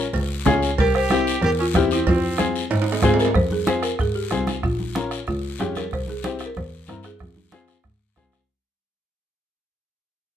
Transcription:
0.13 C#2, cowbell, high conga, long guiro
0.45 C#2 C#4 F4 G#4, bombo low, bombo rim, high conga, low conga, low timbale, short guiro
0.63 short guiro
0.78 C2 G4 A#4, bombo low, cowbell, high conga, long guiro
0.95 G4 C5, bombo rim
1.10 C4 E4 G4, bombo rim, high conga, short guiro
1.27 short guiro
1.42 E2 G4 A#4, cowbell, high conga, long guiro
1.59 C#4 F4
1.74 E2 C4 E4 G4, bombo low, bombo rim, high conga, short guiro
1.91 C4 E4, short guiro
2.07 F2 C4 F4, bombo low, cowbell, high conga, long guiro
2.38 C4 F4 G#4, bombo rim, high conga, short guiro
2.55 short guiro
2.70 G#2, cowbell, high conga, high timbale, long guiro
2.82 high timbale
2.92 low timbale
3.02 G#2 C4 F4 G#4, bombo low, bombo rim, high conga, low conga, short guiro
3.14 low timbale
3.19 A#4, short guiro
3.25 low timbale
3.34 F2 C5, bombo low, bombo rim, high conga, long guiro
3.51 G#4, high conga
3.66 C4 F4 G#4 C5, bombo rim, high conga, short guiro
3.83 A#4, bombo rim, short guiro
3.99 G#2 G#4, bombo low, bombo rim, high conga, long guiro
4.15 G4
4.31 C2 C4 F4 G#4, bombo rim, high conga, short guiro
4.47 bombo rim, high conga, short guiro
4.63 A#1 F4, bombo low, bombo rim, high conga, long guiro
4.80 high conga
4.95 C#4 F4 A#4, bombo rim, high conga, short guiro
5.11 bombo rim, short guiro
5.27 C#2 F4, bombo low, bombo rim, high conga, long guiro
5.59 F2 C#4 F4 G4 G#4, bombo rim, high conga, short guiro
5.75 A#4, bombo rim, high conga, short guiro
5.91 C2 C5, bombo low, bombo rim, high conga, long guiro
6.08 G#4, high conga
6.23 C4 E4 G4 C5, bombo rim, high conga, short guiro
6.39 bombo rim, short guiro
6.46 A#4
6.55 E2 C5, bombo low, bombo rim, high conga, long guiro
6.87 G2 C4 E4 A#4, bombo rim, high conga, short guiro
7.03 G#4, bombo rim, short guiro
7.19 F2, bombo low, bombo rim, high conga, long guiro
7.36 high conga
7.51 C4 F4 G#4, bombo rim, high conga, short guiro
7.68 bombo rim, short guiro
7.84 G#2, bombo low, bombo rim, high conga, long guiro
8.16 C2 C4 F4 G#4, bombo low, bombo rim, high conga, short guiro
8.32 bombo rim, short guiro

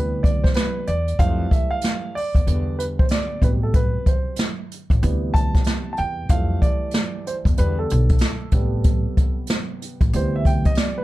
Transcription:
Already playing: D2 C3 E3 G3 B3 B4
0.23 D5, kick, closed hi-hat
0.44 C5, kick, snare
0.54 B4, snare, closed hi-hat
0.87 E2 D5, closed hi-hat
1.08 closed hi-hat
1.19 F2 E3 G3 A3 F5, kick, closed hi-hat
1.51 E5, kick, closed hi-hat
1.71 F5
1.81 snare, closed hi-hat
2.15 D5, open hi-hat
2.35 E2, kick, closed hi-hat
2.46 E2 D3 G3 B3, closed hi-hat
2.79 B4, closed hi-hat
2.99 C5, kick
3.09 D5, snare, closed hi-hat
3.42 A1 B2 C3 G3 B4, kick, closed hi-hat
3.63 A4
3.74 B4, kick, closed hi-hat
4.06 C5, kick, closed hi-hat
4.36 snare, closed hi-hat
4.72 closed hi-hat
4.90 A1, kick, closed hi-hat
5.02 D2 C3 E3 G3 B3, closed hi-hat
5.34 A5, kick, closed hi-hat
5.55 kick, snare, closed hi-hat
5.64 snare, closed hi-hat
5.93 A5
5.97 E2 G5, closed hi-hat
6.29 F2 E3 G3 A3 F5, kick, closed hi-hat
6.62 D5, kick, closed hi-hat
6.91 snare, closed hi-hat
7.27 C5, closed hi-hat
7.45 E2, kick, closed hi-hat
7.57 E2 D3 G3 B3 B4, closed hi-hat
7.79 A4
7.90 B1, closed hi-hat
8.09 kick, closed hi-hat
8.18 snare, closed hi-hat
8.51 A1 C3 G3 B3, kick, closed hi-hat
8.84 kick, closed hi-hat
9.17 kick, closed hi-hat
9.47 snare, closed hi-hat
9.82 closed hi-hat
10.01 A1, kick, closed hi-hat
10.13 D2 C3 E3 G3 B3 C5, closed hi-hat
10.36 E5
10.45 G5, kick, closed hi-hat
10.65 D#5, kick, closed hi-hat
10.75 D5, snare, closed hi-hat
10.98 B4

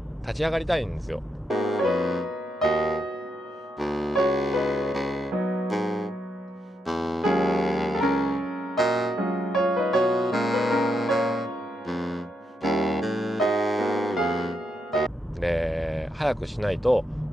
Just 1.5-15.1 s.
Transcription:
Already playing: G#2 A#3 B3 D#4 A#4
1.50 F#4
1.79 C#5
1.84 F2 D#4 B4
2.61 D#2 F#4 D#5
3.78 D2
4.16 C#2 F#4 C#5
4.53 D#4 B4
4.94 C#2
5.32 F#3 B3 D#4
5.71 G#2
6.86 E2
7.24 D#2 F#3 G#3 C#4 F4 G#4
7.95 A4
8.00 C#2 C#4 A#4
8.77 A#2 F#4 D#5
9.17 F#3 G#3 C#4 F4
9.55 F4 C#5
9.76 D#4 B4
9.93 B2 F4 C#5
10.32 A#2 G#3 C#4 F4
10.54 D#4 B4
10.70 C#4 A#4
11.09 A#2 F4 C#5
11.86 F2
12.63 D#2 G3 C#4 E4
13.02 A2
13.40 G#2 F#4 D#5
13.78 A#3 B3 F#4
14.17 F2 G#4 F5
14.93 D#2 F#4 D#5

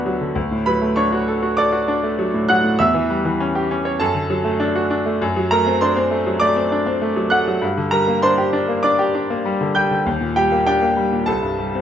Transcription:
Already playing: D2 D3 F#3 B3 D4 F#4 F#5
0.06 F#3
0.21 D3
0.35 D2
0.51 A2
0.66 F#3 B4 B5
0.82 A3
0.96 D4 C#5 C#6
1.12 F#4
1.28 A4
1.43 F#4
1.57 A4 D5 D6
1.72 F#4
1.88 D4
2.03 A3
2.19 F#3
2.34 A2
2.49 F#3 F#5 F#6
2.64 A2
2.79 E2 E5 E6
2.94 E3
3.10 G3
3.25 E3
3.40 C#4
3.55 G4
3.71 C#4
3.85 C#5
4.00 F#2 A4 A5
4.14 D3
4.30 F#3
4.45 A3
4.60 D4
4.76 F#4
4.90 D4
5.06 A3
5.22 F#2
5.36 F#3
5.51 A3 A#4 A#5
5.67 C4
5.81 D4 C5 C6
5.96 C4
6.11 A3
6.26 F#3
6.40 A3 D5 D6
6.56 C4
6.72 D4
6.86 C4
7.02 A3
7.16 F#3
7.30 A3 F#5 F#6
7.47 F#3
7.62 G2
7.77 D3
7.91 G3 A#4 A#5
8.07 A#3
8.22 D4 C5 C6
8.38 G4
8.53 D4
8.68 A#3
8.83 D4 D5 D6
8.99 G4
9.15 D4
9.30 A#3
9.45 G3
9.61 D3
9.75 G3 G5 G6
9.91 D3
10.06 D#2
10.21 A#2
10.36 G3 G4 G5
10.52 A#3
10.67 D4 G4 G5
10.82 A#3
10.97 G3
11.13 A#2
11.26 C2 A4 A5
11.42 G2
11.58 G3
11.75 C4

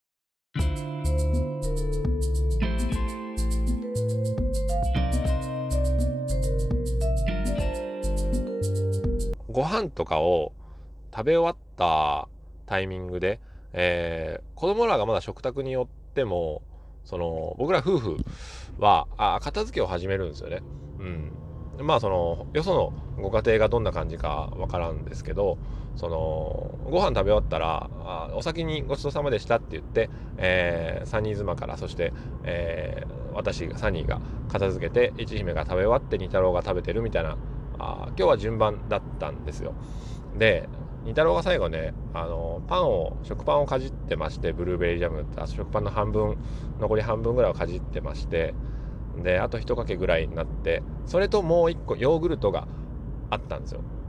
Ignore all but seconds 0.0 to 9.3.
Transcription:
0.56 D2 D3 D4 E4, kick
0.60 F4 C5, shaker
0.76 shaker
1.04 D2 C5, shaker
1.19 shaker
1.33 high conga, shaker
1.62 D1 A#4, shaker
1.77 A4, shaker
1.93 shaker
2.05 C2, kick, high conga
2.22 shaker
2.35 shaker
2.50 A1, shaker
2.62 A3 E4 G4 C5, low conga
2.79 high conga, shaker
2.89 A1 A3 E4 G4, kick, shaker
2.94 A4 C5
3.09 shaker
3.37 A1, shaker
3.51 shaker
3.67 high conga, shaker
3.82 B4
3.95 A2, shaker
4.09 C5, shaker
4.25 shaker
4.38 G1, kick, high conga
4.54 C5, shaker
4.69 F5, shaker
4.82 C2, kick, shaker
4.95 C3 C4 D#4 A#4 D5, kick, low conga
5.12 D#5, high conga, shaker
5.23 C2 C3 C4 D#4, kick, shaker
5.27 A#4 C5
5.42 shaker
5.71 C2 D5, shaker
5.85 shaker
5.99 high conga, shaker
6.29 G1 C5, shaker
6.43 A#4, shaker
6.59 shaker
6.70 A#1, kick, high conga
6.86 shaker
7.01 E5, shaker
7.16 G1, shaker
7.28 G3 D4 F4 A#4, low conga
7.45 D5, high conga, shaker
7.55 G1 G3 D4 F4, kick
7.59 A#4 C5 A5, shaker
7.74 shaker
8.03 G1, shaker
8.17 shaker
8.33 high conga, shaker
8.47 A#4
8.61 G2, shaker
8.75 shaker
8.93 shaker
9.04 F1, kick, high conga
9.20 shaker

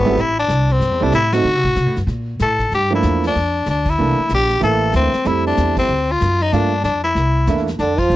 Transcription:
Already playing: G#1 B3
0.05 G3 A3 C4 E4, kick, snare
0.17 A1 E4, brush sweep, snare
0.39 D4
0.48 C2, snare, hi-hat pedal
0.69 C4, snare
0.80 G2, brush sweep, snare
0.91 E2
1.00 C2 G3 A3 C4 D4 E4
1.12 A2 E4, snare, hi-hat pedal
1.32 F#3 A3 C4 D#4 F#4, snare, ride
1.44 D3, brush sweep
1.55 C3
1.64 A2, kick
1.76 C3, snare, hi-hat pedal
1.86 A2
1.96 F#2, snare
2.07 A#2, brush sweep, snare
2.39 A2 A4, snare, hi-hat pedal
2.59 kick, snare
2.71 G2 G4, brush sweep, snare
2.91 F3 A3 A#3 D4
2.95 E4
3.02 E2, snare, hi-hat pedal
3.23 snare
3.27 D4
3.35 F2, brush sweep, snare
3.66 D2, snare, hi-hat pedal
3.70 D4
3.86 kick, ride
3.90 E4
3.98 C2 E3 A3 A#3 D4, brush sweep
4.19 muted upright bass stroke
4.29 A#1, snare, hi-hat pedal
4.34 G4
4.49 snare
4.60 A1 E3 A3 A#3 E4 A4, brush sweep, snare
4.93 D2 C4, snare, hi-hat pedal
5.13 muted upright bass stroke, snare
5.24 F2 G3 A3 C4 E4, brush sweep, snare
5.47 D4
5.57 E2, snare, hi-hat pedal
5.77 C4, kick, ride
5.89 D2, brush sweep
6.12 F4
6.20 F#2, snare, hi-hat pedal
6.40 D#4, snare
6.52 G2 A3 A#3 D4 F4, brush sweep, snare
6.84 F2 D4, snare, hi-hat pedal
7.04 E4, snare
7.15 C2, brush sweep, snare
7.47 E2 A3 A#3 D4 E4, snare, hi-hat pedal
7.57 snare
7.67 snare
7.79 F2 D3 D4, brush sweep, snare
7.98 F3 F4, kick, crash
8.10 A#1, hi-hat pedal

